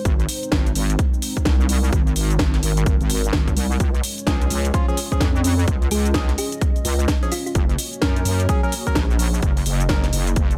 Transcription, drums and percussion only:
0.05 kick, closed hi-hat, shaker
0.20 closed hi-hat, shaker
0.29 open hi-hat, shaker
0.43 closed hi-hat, shaker
0.52 kick, snare, closed hi-hat, shaker
0.67 closed hi-hat, shaker
0.75 open hi-hat, shaker
0.90 closed hi-hat, shaker
0.99 kick, closed hi-hat, shaker
1.14 shaker
1.22 open hi-hat, shaker
1.37 kick, closed hi-hat, shaker
1.45 kick, snare, closed hi-hat, shaker
1.60 shaker
1.69 open hi-hat, shaker
1.84 shaker
1.93 kick, closed hi-hat, shaker
2.07 closed hi-hat, shaker
2.16 open hi-hat, shaker
2.30 closed hi-hat, shaker
2.39 kick, snare, closed hi-hat, shaker
2.54 snare, closed hi-hat, shaker
2.63 open hi-hat, shaker
2.77 closed hi-hat, shaker
2.86 kick, closed hi-hat, shaker
3.01 closed hi-hat, shaker
3.10 open hi-hat, shaker
3.24 closed hi-hat, shaker
3.33 kick, snare, closed hi-hat, shaker
3.48 kick, closed hi-hat, shaker
3.57 open hi-hat, shaker
3.71 shaker
3.80 kick, closed hi-hat, shaker
3.95 closed hi-hat, shaker
4.04 open hi-hat, shaker
4.18 closed hi-hat, shaker
4.27 kick, snare, closed hi-hat, shaker
4.42 closed hi-hat, shaker
4.50 open hi-hat, shaker
4.65 closed hi-hat, shaker
4.74 kick, closed hi-hat, shaker
4.89 shaker
4.97 open hi-hat, shaker
5.12 kick, closed hi-hat, shaker
5.21 kick, snare, closed hi-hat, shaker
5.36 shaker
5.44 open hi-hat, shaker
5.59 shaker
5.68 kick, closed hi-hat, shaker
5.82 closed hi-hat, shaker
5.91 open hi-hat, shaker
6.05 closed hi-hat, shaker
6.14 kick, snare, closed hi-hat, shaker
6.29 snare, closed hi-hat, shaker
6.38 open hi-hat, shaker
6.52 closed hi-hat, shaker
6.61 kick, closed hi-hat, shaker
6.76 closed hi-hat, shaker
6.85 open hi-hat, shaker
6.99 closed hi-hat, shaker
7.08 kick, snare, closed hi-hat, shaker
7.23 closed hi-hat, shaker
7.32 open hi-hat, shaker
7.46 shaker
7.55 kick, closed hi-hat, shaker
7.69 closed hi-hat, shaker
7.78 open hi-hat, shaker
7.93 closed hi-hat, shaker
8.02 kick, snare, closed hi-hat, shaker
8.16 closed hi-hat, shaker
8.25 open hi-hat, shaker
8.40 closed hi-hat, shaker
8.49 kick, closed hi-hat, shaker
8.64 shaker
8.72 open hi-hat, shaker
8.87 kick, closed hi-hat, shaker
8.95 kick, snare, closed hi-hat, shaker
9.10 shaker
9.19 open hi-hat, shaker
9.34 shaker
9.43 kick, closed hi-hat, shaker
9.57 open hi-hat, shaker
9.66 open hi-hat, shaker
9.80 closed hi-hat, shaker
9.89 kick, snare, closed hi-hat, shaker
10.03 snare, closed hi-hat, shaker
10.13 open hi-hat, shaker
10.27 closed hi-hat, shaker
10.36 kick, closed hi-hat, shaker
10.51 closed hi-hat, shaker

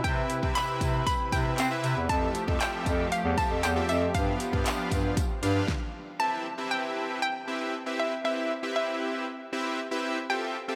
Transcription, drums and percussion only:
0.04 kick, closed hi-hat, tambourine
0.30 closed hi-hat, tambourine
0.43 kick
0.55 clap, closed hi-hat, tambourine
0.81 kick, closed hi-hat, tambourine
1.07 kick, closed hi-hat, tambourine
1.32 kick, closed hi-hat, tambourine
1.58 clap, closed hi-hat, tambourine
1.84 closed hi-hat, tambourine
2.09 kick, closed hi-hat, tambourine
2.35 closed hi-hat, tambourine
2.48 kick
2.60 clap, closed hi-hat, tambourine
2.86 kick, closed hi-hat, tambourine
3.12 closed hi-hat, tambourine
3.38 kick, closed hi-hat, tambourine
3.63 clap, closed hi-hat, tambourine
3.89 closed hi-hat, tambourine
4.14 kick, closed hi-hat, tambourine
4.40 closed hi-hat, tambourine
4.53 kick
4.66 clap, closed hi-hat, tambourine
4.91 kick, closed hi-hat, tambourine
5.17 kick, closed hi-hat, tambourine
5.43 closed hi-hat, tambourine
5.68 kick, snare

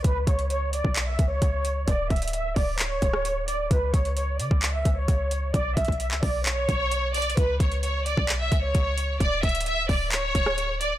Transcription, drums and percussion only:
0.04 kick, closed hi-hat
0.27 kick, closed hi-hat
0.39 closed hi-hat
0.50 closed hi-hat
0.73 closed hi-hat
0.85 kick
0.96 clap, closed hi-hat
1.19 kick, closed hi-hat
1.42 kick, closed hi-hat
1.65 closed hi-hat
1.88 kick, closed hi-hat
2.10 kick, closed hi-hat
2.16 closed hi-hat
2.22 closed hi-hat
2.28 closed hi-hat
2.33 closed hi-hat
2.56 kick, open hi-hat
2.79 clap, closed hi-hat
3.02 kick, closed hi-hat
3.13 cross-stick
3.25 closed hi-hat
3.48 closed hi-hat
3.71 kick, closed hi-hat
3.94 kick, closed hi-hat
4.05 closed hi-hat
4.17 closed hi-hat
4.40 closed hi-hat
4.51 kick
4.62 clap, closed hi-hat
4.85 kick, closed hi-hat
5.08 kick, closed hi-hat
5.31 closed hi-hat
5.54 kick, closed hi-hat
5.77 kick, closed hi-hat
5.85 kick, closed hi-hat
5.92 closed hi-hat
6.00 closed hi-hat
6.11 clap
6.23 kick, open hi-hat
6.46 clap, closed hi-hat
6.69 kick, closed hi-hat
6.91 closed hi-hat
7.14 closed hi-hat, open hi-hat
7.22 closed hi-hat
7.30 closed hi-hat
7.37 kick, closed hi-hat
7.60 kick, closed hi-hat
7.72 closed hi-hat
7.83 closed hi-hat
8.06 closed hi-hat
8.17 kick
8.29 clap, closed hi-hat
8.52 kick, closed hi-hat
8.75 kick, closed hi-hat
8.98 closed hi-hat
9.20 kick, closed hi-hat
9.43 kick, closed hi-hat
9.49 closed hi-hat
9.55 closed hi-hat
9.61 closed hi-hat
9.66 closed hi-hat
9.89 kick, open hi-hat
10.12 clap, closed hi-hat
10.35 kick, closed hi-hat
10.46 cross-stick
10.58 closed hi-hat
10.81 closed hi-hat

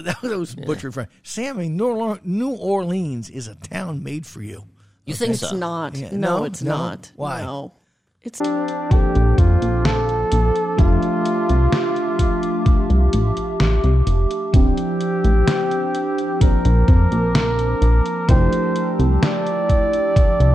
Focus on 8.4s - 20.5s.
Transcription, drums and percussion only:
8.44 closed hi-hat
8.68 closed hi-hat
8.91 kick, closed hi-hat
9.15 closed hi-hat
9.38 kick, closed hi-hat
9.62 closed hi-hat
9.85 snare, closed hi-hat
10.09 closed hi-hat
10.32 closed hi-hat
10.56 closed hi-hat
10.79 kick, closed hi-hat
11.03 closed hi-hat
11.26 closed hi-hat
11.49 closed hi-hat
11.73 snare, closed hi-hat
11.96 closed hi-hat
12.19 kick, closed hi-hat
12.43 closed hi-hat
12.66 kick, closed hi-hat
12.90 closed hi-hat
13.13 closed hi-hat
13.37 closed hi-hat
13.60 snare, closed hi-hat
13.84 closed hi-hat
14.07 closed hi-hat
14.31 closed hi-hat
14.54 kick, closed hi-hat
14.78 closed hi-hat
15.01 closed hi-hat
15.24 closed hi-hat
15.48 snare, closed hi-hat
15.71 closed hi-hat
15.95 closed hi-hat
16.18 closed hi-hat
16.41 kick, closed hi-hat
16.65 closed hi-hat
16.88 kick, closed hi-hat
17.12 closed hi-hat
17.35 snare, closed hi-hat
17.59 closed hi-hat
17.82 closed hi-hat
18.06 closed hi-hat
18.29 kick, closed hi-hat
18.53 closed hi-hat
18.76 closed hi-hat
19.00 closed hi-hat
19.23 snare, closed hi-hat
19.47 closed hi-hat
19.69 kick, closed hi-hat
19.93 closed hi-hat
20.16 kick, closed hi-hat
20.40 closed hi-hat

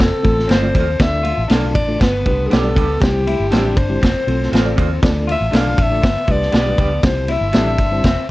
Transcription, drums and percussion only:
0.00 kick, snare
0.24 kick, ride, muted conga, high conga
0.39 snare
0.49 snare, ride, high conga
0.63 high conga
0.74 kick, ride, low conga
0.99 kick, snare, ride, low conga
1.25 ride, muted conga, high conga
1.50 snare, ride, muted conga
1.64 high conga, low conga
1.75 kick, ride, muted conga
2.00 kick, snare, ride, muted conga
2.26 kick, ride, high conga
2.51 snare, ride, muted conga, high conga
2.64 high conga
2.76 kick, ride, muted conga, low conga
3.00 kick, snare, ride, muted conga, low conga
3.27 ride, high conga
3.52 snare, ride, muted conga
3.65 high conga, low conga
3.77 kick, ride
4.02 kick, snare, ride, muted conga
4.28 ride, high conga
4.42 snare
4.53 snare, ride, muted conga, high conga
4.66 high conga
4.78 kick, ride, muted conga, low conga
5.03 kick, snare, ride, muted conga, low conga
5.29 ride, muted conga, high conga
5.53 snare, ride
5.67 high conga, low conga
5.78 kick, ride
6.03 kick, snare, ride, muted conga
6.27 kick, ride, muted conga, high conga
6.42 snare
6.52 snare, ride, muted conga, high conga
6.67 high conga
6.78 kick, ride, muted conga, low conga
7.03 kick, snare, ride, muted conga, low conga
7.28 ride, muted conga, high conga
7.53 snare, ride, muted conga
7.66 high conga, low conga
7.78 kick, ride, muted conga
8.04 kick, snare, ride

